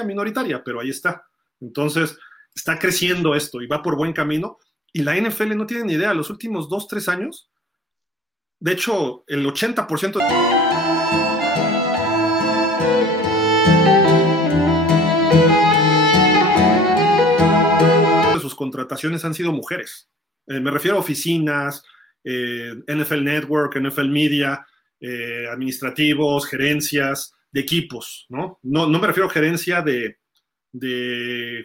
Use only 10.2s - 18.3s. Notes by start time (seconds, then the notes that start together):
Already playing: F5
10.29 B3 D4 F4 B4 B5
10.51 E4 G5
10.71 E2 E4 A5
11.12 A3 C4 E4 A4
11.41 D4 F5
11.55 G#3 B3 E4 G#4 E5
11.95 A2 E4 A5
12.40 A3 C4 E4 A4
12.80 A3 C4 E4 A4 B4
13.01 A4
13.21 A2 A4
13.65 E3 G3 A3 C4 E4
13.86 G4
14.05 E3 G3 A3 E4
14.09 C4 E4
14.27 E4
14.47 E2 D4
14.67 E4
14.87 E3 G#3 B3 D4 E4
15.30 E3 G#3 B3 D4 E4 B4
15.50 G#4
15.71 D#3 A4
16.13 F#3 A3 B3 D#4 F#4
16.34 G#4
16.41 F#4
16.45 G#4
16.55 F#3 A3 B3 D#4 E4 F#4
16.76 F#4
16.97 E2 G#4
17.18 B4
17.38 E3 G#3 B3 E4 G#4
17.79 E3 G#3 B3 E4 G#4 B4
18.02 E4 G#4
18.23 A2 E4 A4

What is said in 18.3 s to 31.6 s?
de sus contrataciones han sido mujeres. Eh, me refiero a oficinas, eh, NFL Network, NFL Media, eh, administrativos, gerencias de equipos, ¿no? ¿no? me refiero a gerencia de, de,